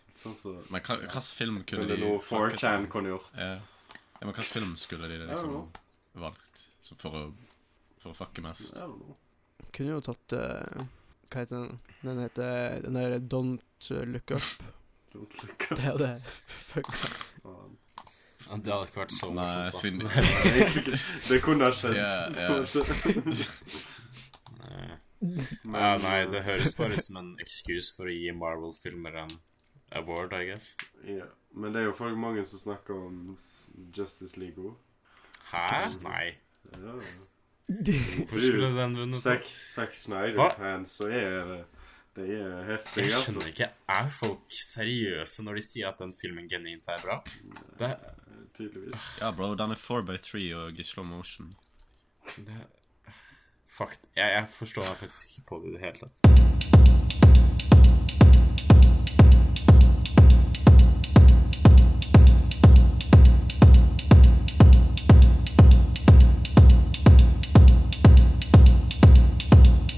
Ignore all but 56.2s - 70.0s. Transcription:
\new DrumStaff \with { instrumentName = "Drums" } \drummode { \time 4/4 \tempo 4 = 122 <hh bd>16 hh8 hh16 <hh bd>16 hh8 hh16 <hh bd>16 hh8 hh16 <hh bd>16 hh8 hh16 | <hh bd>16 hh8 hh16 <hh bd>16 hh8 hh16 <hh bd>16 hh8 hh16 <hh bd>16 hh8 hh16 | <hh bd>16 hh8 hh16 <hh bd>16 hh8 hh16 <hh bd>16 hh8 hh16 <hh bd>16 hh8 hh16 | <hh bd>16 hh8 hh16 <hh bd>16 hh8 hh16 <hh bd>16 hh8 hh16 <hh bd>16 hh8 hh16 |
<hh bd>16 hh8 hh16 <hh bd>16 hh8 hh16 <hh bd>16 hh8 hh16 <hh bd>16 hh8 hh16 | <hh bd>16 hh8 hh16 <hh bd>16 hh8 hh16 <hh bd>16 hh8 hh16 <hh bd>16 hh8 hh16 | <hh bd>16 hh8 hh16 <hh bd>16 hh8 hh16 <hh bd>16 hh8 hh16 <hh bd>16 hh8 hh16 | }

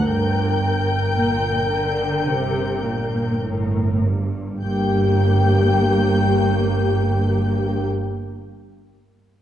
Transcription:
<<
  \new Staff \with { instrumentName = "Violin section" } { \time 4/4 \key g \minor \tempo 4 = 51 g'''2. r4 | g'''1 | }
  \new Staff \with { instrumentName = "Violin section" } { \time 4/4 \key g \minor g''2. r4 | g''1 | }
  \new Staff \with { instrumentName = "Viola section" } { \time 4/4 \key g \minor bes'2.~ bes'8 r8 | <bes g'>1 | }
  \new Staff \with { instrumentName = "Cello section" } { \clef bass \time 4/4 \key g \minor g,4 bes,8 d8 c8 bes,8 a,8 g,8 | g,1 | }
  \new Staff \with { instrumentName = "Double bass section" } { \clef bass \time 4/4 \key g \minor g,,4 g,,4 g,,4 g,,4 | g,,1 | }
>>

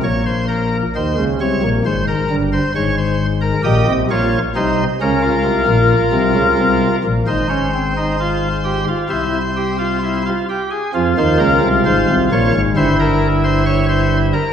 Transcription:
<<
  \new Staff \with { instrumentName = "Pipe organ" } { \time 4/4 \key f \minor \tempo 4 = 66 << { des''16 c''16 bes'8 c''8 des''8 c''16 bes'8 c''16 des''16 c''8 bes'16 | ees''8 des''8 c''8 bes'2~ bes'8 | c''2 c''4. r8 | r16 c''16 bes'8 c''8 des''8 c''16 bes'8 c''16 des''16 c''8 bes'16 | } \\ { r1 | g'8 f'8 ees'8 des'16 f'2~ f'16 | ees'16 des'16 c'16 ees'16 f'8 g'16 f'16 e'8 g'16 f'16 e'16 f'16 g'16 aes'16 | f'2 e'2 | } >> }
  \new Staff \with { instrumentName = "Pipe organ" } { \clef bass \time 4/4 \key f \minor <bes,, bes,>4 <ees, ees>16 <des, des>16 <c, c>16 <bes,, bes,>16 <aes,, aes,>8 <g,, g,>8 <aes,, aes,>4 | <bes,, bes,>16 <c, c>16 <bes,, bes,>8 <c, c>8 <des, des>8 <c, c>16 <bes,, bes,>8 <c, c>16 <des, des>16 <c, c>8 <bes,, bes,>16 | <aes,, aes,>2 <c, c>4. r8 | <f, f>16 <ees, ees>16 <des, des>16 <c, c>16 <aes,, aes,>16 <c, c>16 <bes,, bes,>16 <aes,, aes,>16 <g,, g,>2 | }
>>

